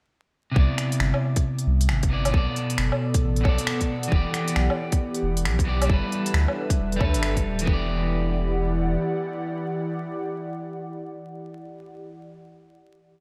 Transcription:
0.51 clean electric guitar C3 B3
0.56 sub bass C2, clean electric guitar E4 D5, kick
0.78 finger snap, closed hi-hat
0.92 closed hi-hat
1.00 sub bass G1, finger snap
1.14 low woodblock
1.36 kick, closed hi-hat
1.59 closed hi-hat
1.67 sub bass C2
1.81 closed hi-hat
1.89 sub bass G1, finger snap
2.03 kick, closed hi-hat
2.09 clean electric guitar C3 B3 E4
2.14 clean electric guitar D5
2.25 closed hi-hat, low woodblock
2.29 clean electric guitar B2 B3
2.34 sub bass B1, analog synth pad B2, clean electric guitar A4 D5, kick
2.45 analog synth pad B3
2.56 analog synth pad D5, closed hi-hat
2.70 analog synth pad A4, closed hi-hat
2.78 sub bass F#1, finger snap
2.92 low woodblock
3.14 analog synth pad F#5, kick, closed hi-hat
3.23 sub bass A1
3.36 closed hi-hat
3.41 clean electric guitar B2 B3
3.45 sub bass B1, clean electric guitar A4, kick, low woodblock
3.49 clean electric guitar D5
3.58 closed hi-hat
3.67 finger snap
3.81 kick, closed hi-hat
4.03 closed hi-hat
4.08 clean electric guitar E3 B3, analog synth pad E3, kick
4.12 sub bass E1, clean electric guitar G4 D5
4.22 analog synth pad G4
4.34 finger snap, closed hi-hat
4.48 closed hi-hat
4.56 sub bass B1, finger snap
4.70 low woodblock
4.92 kick, closed hi-hat
5.15 closed hi-hat
5.23 sub bass E1
5.37 closed hi-hat
5.45 sub bass B1, finger snap
5.59 kick, closed hi-hat
5.65 clean electric guitar E3 B3 G4
5.69 clean electric guitar D5
5.82 clean electric guitar G3, closed hi-hat, low woodblock
5.88 sub bass G1, analog synth pad G3, clean electric guitar E4 A4, kick
5.94 clean electric guitar B4
6.12 analog synth pad B4, closed hi-hat
6.17 analog synth pad A4
6.24 analog synth pad D4 E5, closed hi-hat
6.34 sub bass D2, finger snap
6.48 low woodblock
6.70 kick, closed hi-hat
6.79 sub bass E1
6.92 closed hi-hat
6.96 clean electric guitar G3 E4
7.01 sub bass D2, clean electric guitar A4 B4, kick, low woodblock
7.14 sub bass G1, closed hi-hat
7.23 finger snap
7.37 kick, closed hi-hat
7.45 sub bass D1
7.59 clean electric guitar E3, closed hi-hat
7.65 sub bass E1, analog synth pad E3, clean electric guitar B3, kick
7.69 clean electric guitar G4 D5
7.75 analog synth pad E4
7.83 analog synth pad G4
7.87 analog synth pad D5
7.95 analog synth pad F#5

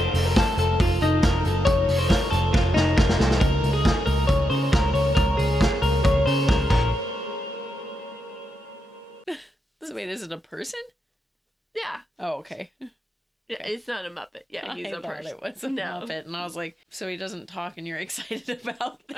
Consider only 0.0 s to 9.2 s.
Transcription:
Already playing: clean electric guitar C5
0.14 picked electric bass F1, hi-hat pedal, open hi-hat
0.25 clean electric guitar A#4
0.36 clean electric guitar A4, kick, snare, hi-hat pedal, open hi-hat
0.58 picked electric bass F1, clean electric guitar A4, hi-hat pedal, open hi-hat
0.79 picked electric bass F1, clean electric guitar F4, kick, hi-hat pedal, open hi-hat
1.00 picked electric bass F1, clean electric guitar D#4, hi-hat pedal, open hi-hat
1.22 picked electric bass F1, clean electric guitar A#4, kick, snare, hi-hat pedal, open hi-hat
1.45 picked electric bass F#1, clean electric guitar A4, hi-hat pedal, open hi-hat
1.65 picked electric bass F1, clean electric guitar C#5, kick, hi-hat pedal, open hi-hat
1.88 picked electric bass F1, hi-hat pedal, open hi-hat
1.99 clean electric guitar C5
2.09 clean electric guitar A#4, kick, snare, hi-hat pedal, open hi-hat
2.31 picked electric bass F1, clean electric guitar A4, hi-hat pedal, open hi-hat
2.53 picked electric bass F1, clean electric guitar F4, kick, snare
2.74 picked electric bass F1, clean electric guitar D#4, snare
2.97 picked electric bass F1, clean electric guitar A#4, kick, snare
3.09 snare
3.18 picked electric bass C2, clean electric guitar A4, snare
3.31 snare
3.40 picked electric bass C#2, clean electric guitar A#4, kick, closed hi-hat
3.64 picked electric bass C#2, open hi-hat
3.73 clean electric guitar G#4
3.85 kick, snare, closed hi-hat
4.06 picked electric bass C#2, clean electric guitar A#4, open hi-hat
4.27 picked electric bass C#2, clean electric guitar C#5, kick, closed hi-hat
4.50 picked electric bass C#3, clean electric guitar C5, open hi-hat
4.72 picked electric bass C#2, clean electric guitar A#4, kick, snare, closed hi-hat
4.94 picked electric bass C#2, clean electric guitar C#5, open hi-hat
5.15 picked electric bass C#2, clean electric guitar A#4, kick, closed hi-hat
5.37 picked electric bass C#2, clean electric guitar G#4, open hi-hat
5.61 kick, snare, closed hi-hat
5.82 picked electric bass C#2, clean electric guitar A#4, open hi-hat
6.04 picked electric bass C#2, clean electric guitar C#5, kick, closed hi-hat
6.26 picked electric bass C#3, clean electric guitar C5, open hi-hat
6.48 picked electric bass C#2, clean electric guitar A#4, kick, snare
6.70 picked electric bass A#1, clean electric guitar A#4, kick, crash

